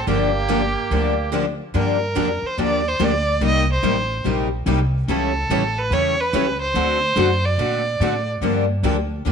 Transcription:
0.07 upright bass G1, steel-string acoustic guitar D3 F3 A#3 D4 G4, accordion A#3, violin G4
0.48 steel-string acoustic guitar D3 F3 A#3 D4 G4
0.90 upright bass D2, steel-string acoustic guitar D3 F3 A#3 D4 G4
1.32 steel-string acoustic guitar D3 F3 A#3 D4 G4
1.74 upright bass G2, steel-string acoustic guitar D3 F3 A#3 D4 G4, violin A#4
2.15 upright bass F2, steel-string acoustic guitar D3 F3 A#3 D4 G4
2.42 violin C5, muted upright bass stroke
2.58 upright bass D#2, steel-string acoustic guitar D3 F3 A#3 D4 G4
2.62 violin D5
2.88 violin C5
3.00 upright bass D2, steel-string acoustic guitar D3 F3 A#3 D4 G4
3.04 violin D5
3.41 upright bass C2, steel-string acoustic guitar C3 G3 A#3 D#4 G4
3.46 violin D#5
3.73 violin C5
3.83 upright bass A1, steel-string acoustic guitar C3 G3 A#3 D#4 G4
4.25 upright bass A#1, steel-string acoustic guitar C3 G3 A#3 D#4 G4
4.66 upright bass C2, steel-string acoustic guitar C3 G3 A#3 D#4 G4
5.08 upright bass C#2, steel-string acoustic guitar C#3 E3 G3 A3 C#4 E4 G4 A4 C#5, violin A4
5.50 upright bass A1, steel-string acoustic guitar C#3 E3 G3 A3 C#4 E4 G4 A4 C#5
5.78 violin B4
5.90 upright bass E2, steel-string acoustic guitar C#3 E3 G3 A3 C#4 E4 G4 A4 C#5, violin C#5
6.20 violin B4
6.33 upright bass C#2, steel-string acoustic guitar C#3 E3 G3 A3 C#4 E4 G4 A4 C#5
6.62 violin C5
6.74 upright bass D2, steel-string acoustic guitar D3 A3 C4 F#4 A4
7.16 upright bass F#2, steel-string acoustic guitar D3 A3 C4 F#4 A4
7.45 violin D5
7.58 upright bass A#2, steel-string acoustic guitar D3 A3 C4 F#4 A4
8.00 upright bass A2, steel-string acoustic guitar D3 A3 C4 F#4 A4
8.41 upright bass G2, steel-string acoustic guitar D3 F3 A#3 D4 G4
8.83 upright bass D2, steel-string acoustic guitar D3 F3 A#3 D4 G4
9.26 upright bass F2, steel-string acoustic guitar D3 F3 A#3 D4 G4

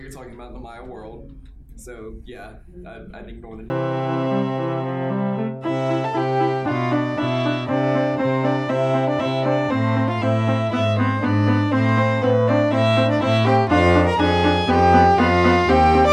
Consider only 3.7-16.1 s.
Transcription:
Already playing: cello C3, viola E3, violin C4 E5
4.04 viola E3
4.31 viola G3
4.57 viola E3
4.84 viola F3
5.10 viola G3
5.38 viola A3
5.64 cello C3, viola E4, violin E4 E5
5.89 viola E4
6.04 violin A4 A5
6.14 cello C3, viola E4, violin G4 G5
6.40 viola E4
6.65 cello B2, viola D4, violin F4 F5
6.91 viola D4, violin D4 D5
7.17 cello B2, viola D4, violin E4 E5
7.45 viola D4
7.68 cello C3, viola C4, violin D4 D5
7.94 viola C4
8.19 cello C3, viola C4, violin C4 C5
8.44 viola C4, violin D4 D5
8.69 cello C3, viola C4, violin E4 E5
8.94 viola C4
9.07 violin D4 D5
9.19 cello C3, viola C4, violin E4 E5
9.45 viola C4, violin D4 D5
9.70 cello A2, violin C4 C5, viola C4
9.96 viola C4
10.08 violin F4 F5
10.22 cello A2, viola C4, violin E4 E5
10.47 viola C4
10.71 cello G#2, viola B3, violin E4 E5
10.96 viola B3, violin C4 C5
11.22 cello G#2, viola B3, violin D4 D5
11.47 viola B3
11.72 cello A2, violin C4 C5, viola C4
11.97 viola C4
12.21 cello A2, violin B3 B4, viola C4
12.47 viola C4, violin D4 D5
12.72 cello A2, viola C4, violin E4 E5
12.96 viola C4
13.08 violin D4 D5
13.21 cello A2, viola C4, violin E4 E5
13.45 viola C4, violin G4 G5
13.70 cello F2, viola D4, violin F4 F5
13.95 viola D4
14.07 violin A#4 A#5
14.19 cello F2, viola D4, violin G#4 G#5
14.44 viola D4
14.68 cello F2, viola B3, violin G4 G5
14.93 viola B3
15.18 cello F2, viola B3, violin F4 F5
15.44 viola B3
15.68 cello D#2, viola C4, violin G4 G5
15.94 viola C4
16.05 violin D5 D6

